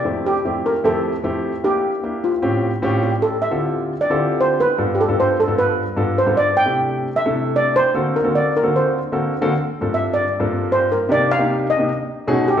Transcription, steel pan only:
X:1
M:4/4
L:1/16
Q:1/4=152
K:F
V:1 name="Steel pan"
z2 G4 B2 A8 | G6 F8 G2 | [K:Dm] A2 e6 d4 c2 =B2- | =B3/2 G/2 A2 c2 A2 B6 c2 |
d2 g6 e4 d2 c2- | c2 B2 d2 B2 c6 z2 | z4 e2 d4 z2 c2 B2 | d2 f4 _e4 z4 G2 |]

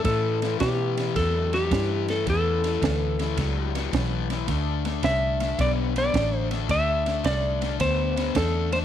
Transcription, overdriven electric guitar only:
X:1
M:4/4
L:1/8
Q:"Swing" 1/4=108
K:D
V:1 name="Overdriven electric guitar" clef=bass
[A,,E,] [A,,E,] [A,,E,] [A,,E,] [A,,F,] [A,,F,] [A,,E,] [A,,E,] | [A,,E,] [A,,E,] [A,,E,] [A,,E,] [A,,F,] [A,,F,] [A,,E,] [A,,E,] | [D,A,] [D,A,] [D,A,] [D,A,] [D,B,] [D,B,] [D,A,] [D,A,] | [D,A,] [D,A,] [D,A,] [D,A,] [D,B,] [D,B,] [D,A,] [D,A,] |]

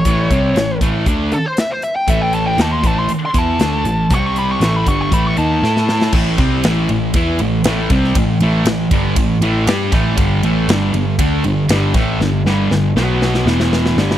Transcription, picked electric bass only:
X:1
M:4/4
L:1/8
Q:1/4=118
K:Glyd
V:1 name="Picked electric bass" clef=bass
A,,, =C,, A,,, A,,, D,, z3 | A,,,2 ^D,, A,,, z E,, =D,, A,,, | =C,,2 A,,, G,,, A,,, ^D,, A,,2 | A,,, =C,, A,,, A,,, E,, A,,, A,,, C,, |
A,,, A,,, A,,, G,,, A,,, A,,, G,, A,,, | G,,, A,,, G,,, G,,, D,, G,,, G,,, A,,, | G,,, G,,, G,,, B,,,2 E,,,2 G,,, |]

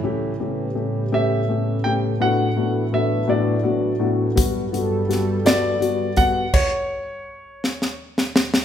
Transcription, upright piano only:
X:1
M:6/8
L:1/8
Q:3/8=55
K:Amix
V:1 name="Upright piano"
[A,CG] [A,CG] [A,CG] [A,CG] [A,CG] [A,CG] | [A,,B,DF] [A,,B,DF] [A,,B,DF] [A,,B,DF] [A,,B,DF] [A,,B,DF] | [G,B,F] [G,B,F] [G,B,F] [G,B,F] [G,B,F] [G,B,F] | z6 |]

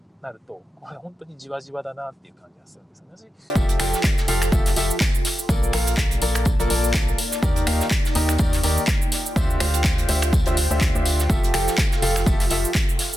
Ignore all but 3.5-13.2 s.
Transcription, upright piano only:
X:1
M:4/4
L:1/16
Q:"Swing 16ths" 1/4=124
K:F
V:1 name="Upright piano"
[F,FGAe]2 [F,FGAg] z3 [F,FGAf] z [F,FGAe] z [F,FGAe] z4 z | [B,FABd]2 [B,FABf]4 [B,FABd]2 z [B,FABd] [B,FABd]4 z2 | [_E,_EGBd]2 [E,EGBf] z3 [E,EGB_e] z [E,EGBd] z [E,EGBd] z4 z | [D,FGce]2 [D,FGcf]4 [D,FGce]2 z [D,FGce] z [D,FGce]2 [D,FGce]2 z |
[F,FGAe]2 [F,FGAg] z3 [F,FGAf] z [F,FGAe] z [F,FGAe] z4 z |]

